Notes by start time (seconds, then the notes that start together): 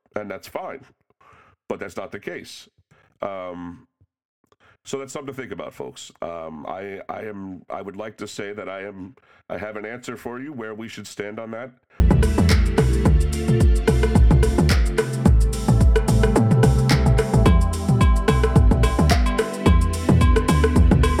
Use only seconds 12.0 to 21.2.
Already playing: D3 G3 A3 E4
12.11 D2, kick, mid tom, shaker
12.23 cross-stick, open hi-hat, shaker
12.38 E2, shaker
12.50 kick, clap, shaker
12.66 shaker
12.78 B1, cross-stick, open hi-hat, shaker
12.93 shaker
13.05 D2 C4 F4, kick, shaker
13.21 shaker
13.33 open hi-hat, shaker
13.48 C2, mid tom, shaker
13.61 kick, shaker
13.76 shaker
13.88 B1, cross-stick, open hi-hat, shaker
14.03 cross-stick, shaker
14.15 A1, kick, shaker
14.31 C2, kick, mid tom, shaker
14.43 cross-stick, open hi-hat, shaker
14.58 D2, shaker
14.70 kick, clap, shaker
14.86 shaker
14.98 C3 G3 A3 E4, cross-stick, open hi-hat, shaker
15.13 shaker
15.26 A1, kick, shaker
15.41 shaker
15.53 open hi-hat, shaker
15.68 A1, shaker
15.81 kick, shaker
15.96 cross-stick, shaker
16.08 A1, open hi-hat, shaker
16.23 cross-stick, shaker
16.36 A2, shaker
16.51 mid tom, shaker
16.63 B1, cross-stick, open hi-hat, shaker
16.78 shaker
16.91 C2, clap, shaker
17.06 A1, shaker
17.18 cross-stick, open hi-hat, shaker
17.33 A1, shaker
17.46 E2 D3 B3, kick, high agogo, shaker
17.61 shaker
17.73 open hi-hat, shaker
17.88 D2, mid tom, shaker
18.01 kick, high agogo, shaker
18.16 shaker
18.28 B1, cross-stick, open hi-hat, high agogo, shaker
18.43 cross-stick, shaker
18.56 G1, kick, shaker
18.71 B1, kick, mid tom, shaker
18.83 cross-stick, open hi-hat, high agogo, shaker
18.99 D2, shaker
19.11 kick, clap, low woodblock, shaker
19.26 high agogo, shaker
19.39 cross-stick, open hi-hat, shaker
19.54 shaker
19.66 E2, kick, high agogo, shaker
19.81 shaker
19.93 open hi-hat, shaker
20.09 E2, mid tom, shaker
20.21 kick, high agogo, shaker
20.36 cross-stick, shaker
20.48 D2, open hi-hat, high agogo, shaker
20.64 cross-stick, shaker
20.76 E2, kick, shaker
20.91 D2, kick, mid tom, shaker
21.03 cross-stick, open hi-hat, high agogo, shaker